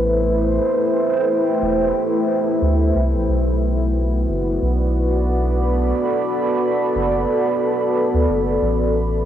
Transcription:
0.00 0.59 A1 loud
0.00 3.29 A3 medium
0.00 5.44 E4 medium
0.00 5.43 B4 medium
0.00 3.29 C5 medium
0.36 3.28 G5 medium
1.62 1.92 E1 medium
2.62 2.92 D2 loud
2.95 3.15 C2 medium
3.14 3.27 A1 medium
3.29 4.26 B1 loud
3.29 8.62 B3 medium
3.43 8.62 F#4 medium
4.29 4.58 F#1 medium
4.29 9.25 D5 medium
4.62 5.92 B1 loud
4.72 9.25 A4 medium
4.72 9.25 B5 medium
6.95 7.25 F#1 medium
8.14 8.27 D2 medium
8.28 8.58 F#1 loud
8.62 9.25 A1 loud
8.62 9.25 A3 medium

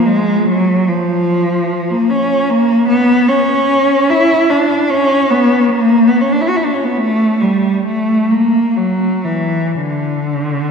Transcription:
0.06 0.46 G#3 loud
0.45 0.87 F#3 loud
0.87 1.90 F3 medium
1.90 2.10 A#3 medium
2.10 2.49 C#4 loud
2.50 2.89 A#3 loud
2.89 3.28 B3 loud
3.29 4.10 C#4 loud
4.10 4.51 E4 loud
4.50 4.90 D4 medium
4.90 5.31 C#4 loud
5.30 5.71 B3 loud
5.71 6.08 A#3 loud
6.07 6.22 B3 medium
6.21 6.33 C#4 medium
6.32 6.42 D4 medium
6.41 6.50 E4 medium
6.49 6.57 F#4 medium
6.56 6.65 E4 medium
6.65 6.75 D4 medium
6.74 6.85 C#4 medium
6.84 6.96 B3 medium
6.96 7.40 A3 loud
7.41 7.85 G3 medium
7.85 8.29 A3 medium
8.30 8.77 A#3 medium
8.77 9.25 F#3 medium
9.24 9.75 E3 medium
9.75 10.70 D3 medium

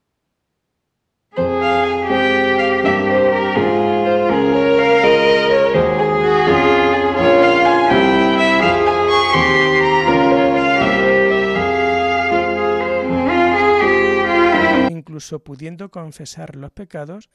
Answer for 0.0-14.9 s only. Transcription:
1.36 2.08 F2 soft
1.36 2.06 G#4 soft
1.36 1.44 C5 soft
1.61 1.84 F5 medium
1.84 1.92 G#5 soft
2.08 2.79 G#3 soft
2.08 2.79 C4 soft
2.08 3.57 G4 soft
2.08 2.79 C5 soft
2.08 2.57 G5 medium
2.58 2.66 F5 soft
2.84 3.54 G2 soft
2.84 3.52 A#3 soft
2.84 3.52 C4 soft
2.84 3.53 C5 soft
2.84 2.93 E5 medium
3.09 3.32 C5 medium
3.32 3.57 A#4 soft
3.55 4.27 G#2 soft
3.55 4.25 G#3 soft
3.55 4.31 F4 soft
3.55 4.26 F4 soft
3.55 4.04 G#4 medium
3.55 4.26 C5 soft
4.05 4.13 C5 medium
4.29 5.00 C#2 soft
4.29 4.53 G#4 medium
4.29 5.76 A#4 medium
4.54 4.80 C#5 medium
4.79 5.04 F5 medium
5.03 5.71 G#3 soft
5.03 5.71 F4 soft
5.03 5.71 G#4 soft
5.03 5.50 D#5 medium
5.51 5.73 C#5 medium
5.74 6.44 D#2 soft
5.74 6.42 G#3 soft
5.74 6.43 F#4 soft
5.74 7.16 G#4 medium
5.74 6.43 G#4 soft
5.74 5.82 C5 medium
5.98 6.06 G#4 medium
6.22 6.48 F#4 medium
6.47 7.16 F2 medium
6.47 7.14 C#4 soft
6.47 6.95 F4 medium
6.47 7.14 F4 soft
6.47 7.15 G#4 soft
6.93 7.16 G#4 medium
7.16 7.88 A#1 medium
7.16 7.86 C#4 soft
7.16 7.88 F4 medium
7.16 7.86 F4 soft
7.16 7.86 A#4 soft
7.16 7.44 C#5 medium
7.42 7.66 F5 medium
7.65 7.91 G#5 medium
7.89 8.60 C2 medium
7.89 8.58 C4 soft
7.89 8.62 E4 medium
7.89 8.58 E4 soft
7.89 8.59 G4 soft
7.89 8.37 G5 medium
8.37 8.61 E5 medium
8.60 9.32 F2 medium
8.60 9.30 C4 soft
8.60 9.30 F4 soft
8.60 9.33 G#4 medium
8.60 9.31 G#4 soft
8.60 8.70 F5 medium
8.86 8.94 G#5 medium
9.09 9.35 C#6 medium
9.33 10.05 D#2 soft
9.33 10.03 C4 soft
9.33 10.05 G4 medium
9.33 10.04 G4 soft
9.33 9.82 C6 medium
9.82 10.09 A#5 medium
10.05 10.78 C#2 soft
10.05 10.77 C#4 soft
10.05 10.78 F4 medium
10.05 10.77 F4 soft
10.05 10.33 A#4 medium
10.05 10.77 A#4 soft
10.31 10.55 C#5 medium
10.56 10.83 F5 medium
10.79 11.53 C2 soft
10.79 11.51 A#3 soft
10.79 11.57 G4 soft
10.79 11.52 G4 soft
10.79 11.52 C5 soft
10.79 11.03 E5 medium
11.04 11.32 C5 soft
11.30 11.56 E5 soft
11.54 12.28 F2 soft
11.54 12.26 G#4 soft
11.54 12.81 F5 medium
12.31 13.03 G#3 soft
12.31 12.39 F4 soft
12.31 13.03 F4 soft
12.31 13.04 C5 soft
12.56 12.82 G#4 soft
12.80 13.05 C5 soft
13.06 13.80 F2 soft
13.06 13.31 C4 medium
13.06 13.82 G#5 soft
13.30 13.55 F4 medium
13.55 13.82 G#4 medium
13.80 14.50 G#3 soft
13.80 14.50 F4 soft
13.80 14.27 G4 medium
13.80 14.51 C5 soft
13.80 14.89 G5 medium
14.28 14.54 F4 medium
14.52 14.89 G2 soft
14.52 14.89 A#3 soft
14.52 14.77 E4 medium
14.52 14.89 E4 soft
14.52 14.89 C5 soft
14.76 14.89 C4 medium

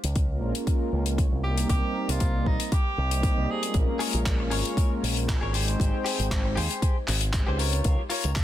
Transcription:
0.04 0.42 C#2 medium
0.04 closed hi-hat medium
0.16 kick loud
0.16 closed hi-hat medium
0.29 1.03 G#3 medium
0.29 1.03 A#3 medium
0.29 1.03 C#4 medium
0.29 1.04 F4 medium
0.29 1.04 A#4 medium
0.42 0.52 A#1 medium
0.55 closed hi-hat medium
0.67 kick loud
0.67 closed hi-hat medium
0.93 1.26 C#2 medium
1.06 1.22 G#3 medium
1.06 1.22 A#3 medium
1.06 1.22 C#4 medium
1.06 1.22 F4 medium
1.06 1.22 C#5 loud
1.06 closed hi-hat medium
1.18 kick loud
1.18 closed hi-hat medium
1.32 1.64 C2 medium
1.44 2.31 G3 medium
1.44 2.31 A#3 medium
1.44 2.32 C4 medium
1.44 2.32 D#4 medium
1.44 1.68 G4 medium
1.44 2.32 A#4 loud
1.58 closed hi-hat medium
1.69 1.80 C2 medium
1.69 2.11 G4 medium
1.69 kick loud
1.69 closed hi-hat medium
2.09 2.46 C2 medium
2.09 2.48 F4 medium
2.09 closed hi-hat medium
2.20 kick loud
2.20 closed hi-hat medium
2.34 2.44 G3 medium
2.34 2.44 A#3 medium
2.34 2.44 C4 medium
2.34 2.44 D#4 medium
2.34 2.44 A#4 medium
2.46 2.56 A#1 medium
2.46 2.74 D#4 medium
2.46 kick medium
2.60 closed hi-hat medium
2.72 3.52 G4 loud
2.72 kick loud
2.72 closed hi-hat medium
2.98 3.31 C2 medium
3.11 3.60 G3 loud
3.11 3.60 A#3 medium
3.11 3.60 C4 medium
3.11 3.60 D#4 medium
3.11 3.60 D#5 loud
3.11 closed hi-hat medium
3.23 kick loud
3.23 closed hi-hat medium
3.37 3.46 C2 medium
3.50 3.75 G#4 medium
3.62 4.36 G#3 medium
3.62 4.36 A#3 medium
3.62 4.37 C#4 medium
3.62 4.37 F4 medium
3.62 4.37 A#4 medium
3.62 closed hi-hat medium
3.74 3.85 A#1 medium
3.74 kick loud
3.74 closed hi-hat medium
3.99 4.20 G#4 loud
3.99 4.20 A#4 loud
3.99 4.20 C#5 loud
3.99 open hi-hat loud
4.13 4.52 A#1 medium
4.13 closed hi-hat medium
4.26 kick loud
4.26 clap loud
4.26 closed hi-hat medium
4.38 5.13 G#3 medium
4.38 5.13 A#3 medium
4.38 5.14 C#4 medium
4.38 5.14 F4 medium
4.38 5.14 A#4 medium
4.38 muted clean electric guitar stroke medium
4.50 4.62 G#1 medium
4.50 4.90 G#4 loud
4.50 4.91 A#4 medium
4.50 4.91 C#5 loud
4.50 open hi-hat medium
4.65 closed hi-hat medium
4.77 kick loud
4.77 closed hi-hat medium
5.03 5.36 A#1 medium
5.03 open hi-hat loud
5.16 5.32 G#3 medium
5.16 5.32 A#3 medium
5.16 5.32 C#4 medium
5.16 5.32 F4 medium
5.16 5.33 C5 loud
5.16 closed hi-hat medium
5.28 muted clean electric guitar stroke soft
5.28 kick loud
5.28 clap loud
5.28 closed hi-hat medium
5.41 5.75 G#1 medium
5.41 5.53 G#4 medium
5.41 5.53 A#4 medium
5.41 5.55 C#5 medium
5.53 6.41 G#3 medium
5.53 6.42 C4 medium
5.53 6.42 D#4 medium
5.53 5.95 G4 medium
5.53 5.96 G#4 medium
5.53 5.96 C5 loud
5.53 6.42 C5 loud
5.53 6.42 G5 medium
5.53 open hi-hat medium
5.68 closed hi-hat medium
5.80 5.90 G#1 medium
5.80 kick loud
5.80 closed hi-hat medium
6.04 6.25 G4 loud
6.04 6.25 G#4 loud
6.04 6.26 C5 loud
6.04 open hi-hat loud
6.19 6.58 G#1 medium
6.19 closed hi-hat medium
6.31 kick loud
6.31 clap loud
6.31 closed hi-hat medium
6.43 6.54 G#3 medium
6.43 6.54 C4 medium
6.43 6.54 D#4 medium
6.43 6.55 G4 medium
6.43 6.55 C5 loud
6.43 muted clean electric guitar stroke medium
6.56 6.67 D#2 medium
6.56 6.96 G4 loud
6.56 6.96 G#4 medium
6.56 6.96 C5 loud
6.56 open hi-hat medium
6.71 closed hi-hat medium
6.82 kick loud
6.82 closed hi-hat medium
7.08 7.41 G#1 medium
7.08 clap soft
7.08 open hi-hat medium
7.21 closed hi-hat medium
7.33 7.44 G#3 medium
7.33 7.44 C4 medium
7.33 7.45 D#4 medium
7.33 7.45 G4 medium
7.33 7.45 C5 medium
7.33 muted clean electric guitar stroke soft
7.33 kick loud
7.33 clap loud
7.33 closed hi-hat medium
7.47 7.80 C#2 medium
7.47 7.57 G#3 medium
7.47 7.57 C4 medium
7.47 7.57 D#4 medium
7.47 7.58 G4 medium
7.47 7.57 G4 medium
7.47 7.59 G#4 medium
7.47 7.59 C5 medium
7.47 7.57 C5 loud
7.58 8.00 F4 medium
7.58 8.01 A#4 medium
7.58 8.01 C#5 loud
7.58 open hi-hat medium
7.73 closed hi-hat medium
7.84 7.95 C#2 medium
7.84 kick loud
7.84 closed hi-hat medium
8.10 8.30 F4 loud
8.10 8.30 A#4 loud
8.10 8.31 C#5 loud
8.10 open hi-hat loud
8.24 8.43 C#2 medium
8.24 closed hi-hat medium
8.36 kick loud
8.36 clap loud
8.36 closed hi-hat medium

